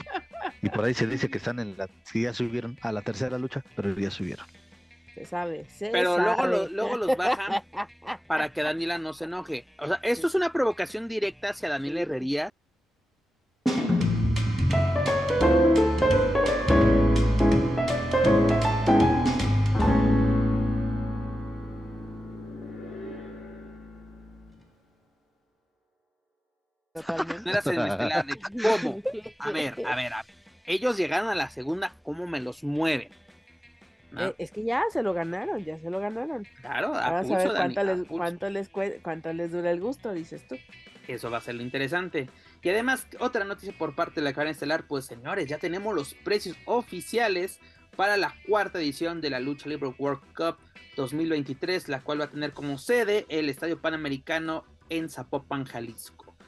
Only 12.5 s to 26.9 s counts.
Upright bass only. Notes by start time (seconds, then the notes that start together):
14.00 A1
14.47 G#1
14.58 F1
14.70 F#1
15.40 D2
15.98 F#1
16.10 G1
16.68 G#1
16.81 A1
17.51 E1
18.24 A1
19.00 E1
19.40 G#1
19.80 A1